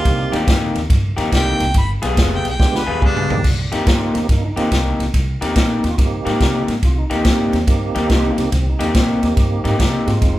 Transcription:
Already playing: G3 A#3 C4 D#4 F4 G4
0.05 C2, kick, snare, ride
0.32 D#2 C3 A#3 D#4 G4, snare, ride
0.46 G2 C3 A#3 D#4 G4, kick, snare, ride
0.75 D#2, snare, ride
0.90 G2, kick, snare, ride
1.17 D#2 C3 A#3 D#4 G4, snare, ride
1.31 C2 C3 A#3 D#4 G4, kick, snare, ride
1.35 G5
1.60 C2, snare, ride
1.74 G1 B5, kick, snare, ride
2.02 B1 G3 B3 F4 G#4, snare, ride
2.16 F1 G3 B3 F4 G#4, kick, snare, ride
2.35 G5
2.45 B1, snare, ride
2.49 G5
2.59 D2 G#3 B3 D4 F4 G4, kick, snare
2.75 B4, snare
2.86 D#2 G3 B3 F4 G#4
3.01 G2 G3 B3 F4 G#4, kick, mid tom
3.05 D4
3.16 mid tom
3.30 D#2 G3 A#3 C4 D#4 G4, floor tom
3.44 C2, kick, snare, crash
3.72 D#2 C3 A#3 D#4 G4, snare, ride
3.84 G2 C3 A#3 D#4 E4 G4, kick, ride
3.88 C4 F4, snare
4.02 C4 F4
4.14 D#2 A#3 C4 D#4 G4, snare, ride
4.29 G2 A#3 D#4, kick, snare, ride
4.40 D4
4.45 D#4
4.56 D#2 C3 A#3 C4 D#4 F4 G4, snare, ride
4.71 C2 C3 A#3 D#4 G4, kick, snare, ride
4.99 C2, snare, ride
5.14 C2, kick, snare, ride
5.41 D#2 C3 A#3 D#4 G4, snare, ride
5.55 A#1 C3 A#3 C4 D#4 G4, kick, snare, ride
5.72 D#4
5.83 D#2 F4, snare, ride
5.95 G2 A#3 C4 D#4 F#4, kick, ride
5.99 G4, snare
6.25 G#2 C3 A#3 D#4 G4, snare, ride
6.40 C3 A#3 D#4 G4, kick, snare, ride
6.68 G#2, snare, ride
6.83 C2 F4, kick, snare, ride
6.98 D#4
7.10 D#2 C3 A#3 D#4 G4, snare, ride
7.24 G2 C3 G3 A#3 C4 D#4 G4, kick, snare, ride
7.52 D#2, snare, ride
7.67 G2 A#3 C4 D#4 G4, kick, snare, ride
7.95 D#2 C3 A#3 D#4 G4, snare, ride
8.10 C2 C3 A#3 D#4 F4 G4, kick, snare, ride
8.26 D#4
8.38 C2 A#3 C4 D#4 G4, snare, ride
8.52 C2 C4, kick, snare, ride
8.69 D#4
8.79 D#2 C3 A#3 D#4 G4, snare, ride
8.94 A#1 C3 A#3 C4 D#4 G4, kick, snare, ride
9.22 D#2 A#3 C4 D#4 G4, snare, ride
9.37 G2, kick, snare, ride
9.64 G#2 C3 A#3 D#4 G4, snare, ride
9.79 C3 A#3 D#4 G4, kick, snare, ride
10.06 G#2 G#3 C4 D#4 F4, snare, ride
10.22 F1, kick, snare, ride

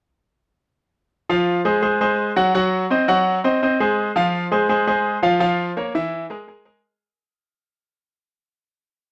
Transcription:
1.29 F3 F4 F5
1.65 G#3 G#4 C5
1.82 G#3 G#4 C5
2.01 G#3 G#4 C5
2.36 F#3 F#4 F#5
2.55 F#3 F#4 F#5
2.90 C4 C5 D#5
3.08 F#3 F#4 F#5
3.44 C4 C5 D#5
3.63 C4 C5 D#5
3.80 G#3 G#4 C5
4.16 F3 F4 F5
4.52 G#3 G#4 C5
4.69 G#3 G#4 C5
4.87 G#3 G#4 C5
5.23 F3 F4 F5
5.40 F3 F4 F5
5.77 A#3 A#4 C#5
5.95 E3 E4 E5
6.30 G#3 G#4 A#4
6.47 G#3 G#4 A#4
6.65 G#3 G#4 A#4

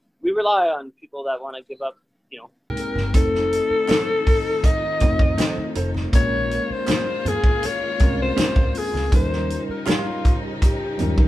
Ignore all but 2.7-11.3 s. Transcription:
Already playing: C3 G#3 A#3 C4 D#4 A#4 G5
2.77 closed hi-hat
2.95 G1, snare, high conga
3.13 F1 D#3 F3 A3 C4 D#4 F4 A4 C5, kick, closed hi-hat, muted conga
3.35 snare
3.53 closed hi-hat
3.70 muted fingered electric bass stroke
3.88 D#4 A4 C5, snare, clap, closed hi-hat, high conga
4.26 kick, open hi-hat, muted conga
4.64 D#5, kick, closed hi-hat, muted conga
5.00 F1 A3 C4 D#4 F4 C5, kick, closed hi-hat, muted conga, low conga
5.19 F2, kick
5.38 D#4 A4 C5, snare, clap, closed hi-hat, high conga
5.58 muted fingered electric bass stroke
5.75 F1 D#4 A4 C5, closed hi-hat
5.94 snare, high conga
6.12 A#1 G#3 A#3 C#4 F4 A#4 C#5, kick, closed hi-hat, muted conga
6.51 closed hi-hat
6.70 C5, muted fingered electric bass stroke
6.87 C#4 G#4 C5, snare, clap, closed hi-hat, high conga
7.25 G#4, closed hi-hat, muted conga, low conga
7.44 kick
7.63 C#5, closed hi-hat, muted conga
7.98 C2 G#3 C4 C#4 F4 A#4, kick, closed hi-hat, muted conga
8.22 C5
8.37 C#4 G#4 C5, muted fingered electric bass stroke, snare, clap, closed hi-hat, high conga
8.56 C#2, kick
8.75 G#4, open hi-hat
8.94 C#2, snare, high conga
9.10 D#2 C#3 F3 G3 C#4 D#4 F4 A#4, kick, closed hi-hat, muted conga
9.15 C5
9.32 snare
9.50 closed hi-hat
9.69 A#4, muted fingered electric bass stroke
9.86 F4 G4 C#5, snare, clap, closed hi-hat, high conga
10.24 kick, closed hi-hat, muted conga
10.62 G4, kick, closed hi-hat, muted conga
10.98 D#2 F#3 C#4 D#4 F4 A#4, closed hi-hat, muted conga, low conga
11.04 G3
11.18 D#3, kick

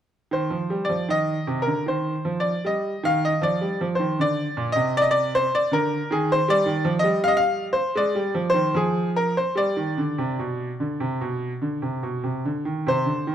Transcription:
0.31 D#3 C5
0.50 F3
0.70 G3
0.85 D5
0.89 F3
1.09 D#3 D#5
1.47 C3
1.62 A#4
1.67 D3
1.86 D#3 C5
2.25 F3
2.40 D5
2.65 G3 D#5
3.03 D#3 F5
3.25 D#5
3.41 F3 D5
3.61 G3
3.81 F3
3.95 C5
3.99 D#3
4.19 D3 D5
4.57 A#2
4.72 C3 D#5
4.97 D5
5.02 D#5
5.11 D5
5.35 C5
5.55 D5
5.72 D3 A#4
6.11 D#3 G#4
6.32 C5
6.48 G3 D5
6.66 D#3
6.85 F3
6.99 D#5
7.04 G3
7.24 F5
7.28 D#5
7.37 F5
7.73 C5
7.95 G#3 D5
8.15 G3
8.35 F3
8.50 C5
8.54 D#3
8.74 F3 G#4
9.16 A#4
9.37 C5
9.55 G3 D5
9.77 D#3
9.97 D3
10.18 C3
10.39 B2
10.80 D3
11.00 C3
11.21 B2
11.62 D3
11.82 C3
12.03 B2
12.24 C3
12.45 D3
12.65 D#3
12.87 C3 C5
13.06 D3
13.27 D#3

